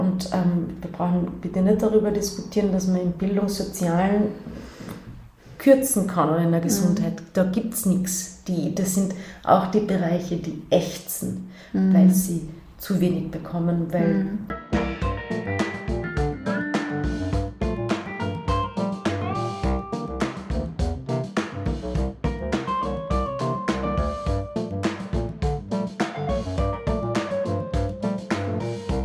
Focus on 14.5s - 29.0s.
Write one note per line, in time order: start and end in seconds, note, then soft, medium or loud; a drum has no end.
14.72 14.93 C2 loud
14.72 14.92 E3 loud
14.72 14.93 A#3 loud
14.72 14.94 E4 loud
14.72 14.94 A#4 loud
14.72 14.94 D5 loud
14.72 kick loud
14.72 snare loud
14.72 crash medium
15.01 15.13 G2 medium
15.01 15.15 G2 medium
15.01 15.08 C5 loud
15.01 kick loud
15.01 closed hi-hat loud
15.01 muted conga soft
15.17 15.47 A#4 medium
15.30 15.42 A#2 medium
15.30 15.42 F3 medium
15.30 15.42 A3 medium
15.30 closed hi-hat medium
15.30 high conga medium
15.45 15.58 G2 loud
15.45 15.51 F3 soft
15.45 15.51 A3 soft
15.45 15.59 G4 medium
15.45 high conga medium
15.59 15.71 G2 medium
15.59 16.05 G4 medium
15.59 snare loud
15.59 clap loud
15.59 clap medium
15.59 closed hi-hat medium
15.74 15.80 A#2 medium
15.74 closed hi-hat medium
15.74 muted conga soft
15.74 high conga medium
15.88 16.01 A#2 medium
15.88 16.00 A#2 medium
15.88 16.00 F3 medium
15.88 16.00 A3 medium
15.88 kick medium
15.88 closed hi-hat medium
16.04 16.09 F3 soft
16.04 16.09 A3 soft
16.04 16.17 F4 medium
16.04 low conga medium
16.17 16.30 D3 loud
16.17 16.23 F3 soft
16.17 16.23 A3 soft
16.17 16.33 D4 medium
16.17 kick loud
16.17 closed hi-hat loud
16.32 16.43 G2 medium
16.32 16.46 C4 medium
16.32 muted conga soft
16.46 16.58 A#2 medium
16.46 16.58 F3 medium
16.46 16.60 G3 loud
16.46 16.58 A3 medium
16.46 17.29 D4 medium
16.46 closed hi-hat medium
16.61 high conga medium
16.75 16.81 D3 medium
16.75 16.81 F3 soft
16.75 16.81 A3 soft
16.75 snare loud
16.75 clap loud
16.75 clap medium
16.75 closed hi-hat medium
16.75 muted conga soft
16.90 17.01 G2 medium
16.90 17.02 D3 medium
16.90 muted conga soft
17.04 17.15 A#2 medium
17.04 17.16 F3 medium
17.04 17.16 A3 medium
17.04 kick medium
17.04 open hi-hat medium
17.04 high conga medium
17.04 low conga medium
17.19 17.31 F#2 medium
17.32 17.44 G2 medium
17.32 17.46 G2 loud
17.32 kick loud
17.32 closed hi-hat loud
17.32 muted conga soft
17.48 muted conga soft
17.61 17.73 A#2 medium
17.61 17.73 F3 medium
17.61 17.73 A3 loud
17.61 18.06 F4 medium
17.61 kick medium
17.61 closed hi-hat medium
17.61 high conga medium
17.76 17.89 A#2 medium
17.76 high conga medium
17.90 18.02 G2 medium
17.90 snare loud
17.90 clap loud
17.90 clap medium
17.90 closed hi-hat medium
18.05 18.11 G2 medium
18.05 18.20 G4 medium
18.05 muted conga soft
18.05 high conga medium
18.19 18.33 G2 medium
18.19 18.31 A#2 medium
18.19 18.31 F3 medium
18.19 18.31 A3 medium
18.19 18.48 A#4 loud
18.19 closed hi-hat medium
18.35 18.40 F3 soft
18.35 18.40 A3 soft
18.35 low conga medium
18.48 18.61 G2 loud
18.48 18.55 F3 soft
18.48 18.55 A3 soft
18.48 18.64 C5 loud
18.48 kick loud
18.48 closed hi-hat loud
18.48 muted conga soft
18.63 18.74 G2 medium
18.63 18.77 A#4 medium
18.63 muted conga soft
18.77 18.89 A#2 medium
18.77 18.89 F3 medium
18.77 18.91 G3 loud
18.77 18.89 A3 medium
18.77 19.20 G4 loud
18.77 closed hi-hat medium
18.92 closed hi-hat soft
18.92 high conga medium
19.06 19.31 G2 loud
19.06 snare loud
19.06 clap loud
19.06 clap medium
19.06 closed hi-hat loud
19.21 19.32 A#2 medium
19.21 19.32 F3 medium
19.21 19.32 A3 medium
19.21 20.62 G4 loud
19.21 muted conga soft
19.34 19.48 A#2 medium
19.34 open hi-hat medium
19.34 high conga medium
19.34 low conga medium
19.50 19.61 G2 medium
19.63 19.77 C2 loud
19.63 19.76 C3 medium
19.63 kick loud
19.63 closed hi-hat medium
19.63 muted conga soft
19.79 muted conga soft
19.92 20.04 D3 medium
19.92 20.04 E3 medium
19.92 20.05 A#3 loud
19.92 closed hi-hat medium
19.92 high conga medium
20.08 20.20 C2 medium
20.08 20.14 E3 soft
20.08 20.14 A#3 soft
20.08 high conga medium
20.21 20.33 C3 medium
20.21 snare loud
20.21 clap loud
20.21 clap medium
20.21 closed hi-hat medium
20.21 muted conga soft
20.37 20.43 D2 soft
20.37 closed hi-hat medium
20.37 muted conga soft
20.37 high conga medium
20.50 20.64 D2 loud
20.50 20.62 D3 medium
20.50 20.62 E3 medium
20.50 20.63 A#3 medium
20.50 kick medium
20.50 closed hi-hat medium
20.66 20.72 E3 soft
20.66 20.72 A#3 soft
20.66 low conga medium
20.79 20.93 E2 loud
20.79 20.86 E3 soft
20.79 20.86 A#3 soft
20.79 kick loud
20.79 closed hi-hat loud
20.79 muted conga soft
20.96 21.06 C3 medium
21.08 21.22 C3 loud
21.08 21.20 D3 medium
21.08 21.20 E3 medium
21.08 21.21 A#3 medium
21.08 closed hi-hat medium
21.23 closed hi-hat soft
21.23 high conga medium
21.37 21.44 G2 soft
21.37 21.44 E3 soft
21.37 21.44 A#3 soft
21.37 snare loud
21.37 clap medium
21.37 clap loud
21.37 closed hi-hat loud
21.37 muted conga soft
21.52 21.65 G2 medium
21.52 21.63 C3 medium
21.52 muted conga soft
21.66 21.78 D3 medium
21.66 21.78 E3 medium
21.66 21.79 A#3 medium
21.66 kick medium
21.66 open hi-hat medium
21.66 high conga medium
21.66 low conga medium
21.82 21.94 B1 medium
21.95 22.09 C2 loud
21.95 22.07 C3 medium
21.95 kick loud
21.95 closed hi-hat loud
21.95 muted conga soft
21.95 low conga medium
22.24 22.36 D3 medium
22.24 22.36 E3 medium
22.24 22.36 A#3 medium
22.24 22.70 A#4 medium
22.24 kick medium
22.24 closed hi-hat medium
22.24 high conga medium
22.39 22.52 D2 medium
22.39 22.45 E3 soft
22.39 22.45 A#3 soft
22.39 high conga medium
22.52 22.65 C3 medium
22.52 snare loud
22.52 clap loud
22.52 clap medium
22.52 closed hi-hat medium
22.52 muted conga soft
22.67 22.74 C2 soft
22.67 22.81 C5 medium
22.67 closed hi-hat medium
22.67 muted conga soft
22.67 high conga medium
22.81 22.95 C2 medium
22.81 22.94 D3 medium
22.81 22.94 E3 medium
22.81 22.94 A#3 medium
22.81 23.10 C#5 loud
22.81 closed hi-hat medium
22.97 23.03 E3 soft
22.97 23.03 A#3 soft
22.97 low conga medium
23.10 23.24 C2 medium
23.10 23.17 E3 soft
23.10 23.17 A#3 soft
23.10 23.26 D5 loud
23.10 kick loud
23.10 closed hi-hat loud
23.10 muted conga soft
23.26 23.37 C3 medium
23.26 23.39 C#5 medium
23.26 muted conga soft
23.39 23.53 C3 medium
23.39 23.52 D3 medium
23.39 23.52 E3 medium
23.39 23.52 A#3 medium
23.39 23.83 C5 loud
23.39 clap medium
23.39 closed hi-hat medium
23.55 high conga medium
23.68 23.93 C2 medium
23.68 23.81 C3 medium
23.68 snare loud
23.68 clap medium
23.68 closed hi-hat loud
23.68 muted conga soft
23.83 23.95 D3 medium
23.83 23.95 E3 medium
23.83 23.95 A#3 medium
23.83 25.24 D5 loud
23.83 muted conga soft
23.97 24.11 D2 medium
23.97 24.04 E3 soft
23.97 24.04 A#3 soft
23.97 kick medium
23.97 open hi-hat medium
23.97 high conga medium
23.97 low conga medium
24.26 24.40 G2 loud
24.26 24.39 G2 medium
24.26 kick loud
24.26 closed hi-hat medium
24.56 24.67 A#2 medium
24.56 24.67 F3 medium
24.56 24.68 A3 loud
24.56 closed hi-hat medium
24.56 high conga medium
24.70 24.82 G2 medium
24.70 24.77 F3 soft
24.70 24.77 A3 soft
24.70 high conga medium
24.84 24.97 G2 medium
24.84 snare loud
24.84 clap loud
24.84 clap medium
24.84 closed hi-hat loud
24.84 muted conga soft
24.99 25.05 A#2 soft
24.99 closed hi-hat medium
24.99 high conga medium
25.13 25.27 A#2 medium
25.13 25.25 A#2 medium
25.13 25.25 F3 medium
25.13 25.25 A3 medium
25.13 kick medium
25.13 closed hi-hat medium
25.29 25.35 F3 soft
25.29 25.35 A3 soft
25.29 low conga medium
25.42 25.56 D3 medium
25.42 25.49 F3 soft
25.42 25.49 A3 soft
25.42 kick loud
25.42 closed hi-hat medium
25.42 muted conga soft
25.58 25.68 G2 medium
25.71 25.83 A#2 medium
25.71 25.83 F3 medium
25.71 25.85 G3 loud
25.71 25.83 A3 loud
25.71 closed hi-hat medium
25.87 closed hi-hat soft
25.87 high conga medium
26.00 26.07 D3 medium
26.00 26.07 F3 soft
26.00 26.07 A3 soft
26.00 26.14 F5 loud
26.00 snare loud
26.00 clap medium
26.00 clap loud
26.00 closed hi-hat loud
26.16 26.26 G2 medium
26.16 26.27 D3 medium
26.16 26.28 F5 loud
26.16 muted conga soft
26.29 26.41 A#2 medium
26.29 26.41 F3 medium
26.29 26.41 A3 medium
26.29 26.37 C#5 medium
26.29 kick medium
26.29 open hi-hat medium
26.29 high conga medium
26.29 low conga medium
26.45 26.56 F#2 medium
26.58 26.71 G2 loud
26.58 26.70 G2 medium
26.58 26.74 D5 medium
26.58 kick loud
26.58 closed hi-hat loud
26.73 26.87 A#4 medium
26.73 muted conga soft
26.87 26.98 A#2 medium
26.87 26.99 F3 medium
26.87 26.99 A3 loud
26.87 27.14 D5 loud
26.87 kick loud
26.87 closed hi-hat medium
26.87 high conga medium
27.02 27.14 A#2 loud
27.02 27.08 F3 soft
27.02 27.08 A3 soft
27.02 high conga medium
27.15 27.28 G2 medium
27.15 27.30 D5 medium
27.15 snare loud
27.15 clap loud
27.15 closed hi-hat medium
27.15 muted conga soft
27.30 27.37 G2 soft
27.30 27.44 C#5 medium
27.30 closed hi-hat medium
27.30 muted conga soft
27.30 high conga medium
27.44 27.59 G2 loud
27.44 27.56 A#2 medium
27.44 27.56 F3 medium
27.44 27.57 A3 medium
27.44 28.63 C5 loud
27.44 closed hi-hat medium
27.60 27.66 F3 soft
27.60 27.66 A3 soft
27.60 low conga medium
27.74 27.87 G2 loud
27.74 27.80 F3 soft
27.74 27.80 A3 medium
27.74 kick loud
27.74 closed hi-hat loud
27.74 muted conga soft
27.89 28.00 G2 medium
27.89 muted conga soft
28.02 28.15 A#2 medium
28.02 28.15 F3 medium
28.02 28.16 G3 loud
28.02 28.15 A3 medium
28.02 closed hi-hat medium
28.18 closed hi-hat soft
28.18 high conga medium
28.31 28.57 G2 loud
28.31 snare loud
28.31 clap medium
28.31 clap loud
28.31 closed hi-hat medium
28.31 muted conga soft
28.47 28.57 A#2 medium
28.47 28.57 F3 medium
28.47 28.58 A3 medium
28.60 28.74 A#2 medium
28.60 29.04 A#4 medium
28.60 open hi-hat medium
28.60 high conga medium
28.60 low conga medium
28.76 28.86 G2 medium
28.89 29.03 C2 loud
28.89 29.01 C3 medium
28.89 kick loud
28.89 closed hi-hat loud
28.89 muted conga soft